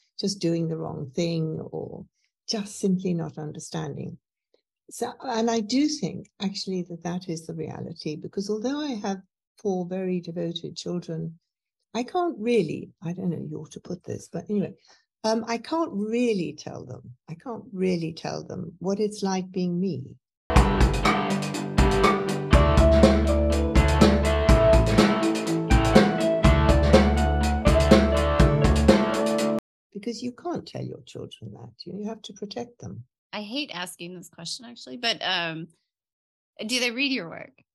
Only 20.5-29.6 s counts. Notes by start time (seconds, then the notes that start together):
Already playing: B4
20.53 G1 G2 D3 G3, kick, closed hi-hat
20.58 G3 D4 G4 B4
20.79 G1 G2 D3 B4, kick, closed hi-hat
20.83 D4 G4
20.93 closed hi-hat
21.03 G2 D3 G3 D4 G4 B4, cross-stick, closed hi-hat
21.28 G2 D3, closed hi-hat
21.42 closed hi-hat
21.54 G2 D3, closed hi-hat
21.77 G1 G2 D3 G3 G4 B4, kick, closed hi-hat
21.82 D4
21.91 closed hi-hat
22.03 G2 D3 G3 D4 G4, cross-stick, closed hi-hat
22.07 B4
22.27 G2 D3 G4 B4, closed hi-hat
22.31 D4
22.51 D2 D3 A3 D4 E4 D5, kick, closed hi-hat
22.55 F#4 A4
22.76 D2 D3 A3 E4 F#4 A4 E5, kick, closed hi-hat
22.91 snare
23.00 D3 A3 E4 F#4 A4, snare, closed hi-hat
23.25 D3 A3 D5, closed hi-hat
23.50 D3 A3 B4, closed hi-hat
23.74 D2 D3 A3 D4 E4 F#4 A4 C#5, kick, closed hi-hat
23.88 closed hi-hat
23.99 D3 A3 E4 F#4 A4 D5, snare, closed hi-hat
24.23 D3 A3 D4 E4 F#4 A4 E5, closed hi-hat
24.48 A1 A2 E3 A3 C#4 E4 A4, kick, closed hi-hat
24.72 A1 A2 E3 A3 C#4 E4 A4, kick, closed hi-hat
24.86 snare, closed hi-hat
24.97 A2 E3 A3 C#4 E4 A4, snare, closed hi-hat
25.21 A2 E3, closed hi-hat
25.35 closed hi-hat
25.46 A2 E3, closed hi-hat
25.69 A1 A2 E3 A3 C#4 E4 A4 G5, kick, closed hi-hat
25.84 closed hi-hat
25.93 A2 E3 A3 C#4 E4 A4 F#5, snare, closed hi-hat
26.18 A2 E3 A3 C#4 E4 A4 E5, closed hi-hat
26.43 D2 D3 A3 D4 E4 F#4 A4 E5, kick, closed hi-hat
26.68 D2 D3 A3 E4 F#4 A4 D5, kick, closed hi-hat
26.82 snare
26.93 D3 A3 E4 F#4 A4 F#5, snare, closed hi-hat
27.17 D3 A3 F#5, closed hi-hat
27.41 D3 A3, closed hi-hat
27.65 D2 D3 A3 D4 E4 F#4 A4 E5, kick, closed hi-hat
27.80 closed hi-hat
27.89 D3 A3 E4 A4, snare, closed hi-hat
28.12 D3 A3 D4 E4 F#4 A4 D5
28.16 closed hi-hat
28.39 D3 A3 E4 F#4 A4, kick, closed hi-hat
28.62 D2 D3 A3 E4 F#4 A4 C#5, kick, closed hi-hat
28.75 closed hi-hat
28.88 D3 A3 D4 E4 F#4 A4, snare, closed hi-hat
29.12 D3 A3 D5, closed hi-hat
29.26 closed hi-hat
29.38 D3 A3, closed hi-hat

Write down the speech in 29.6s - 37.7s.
because you can't tell your children that. You have to protect them. I hate asking this question actually, but um, do they read your work?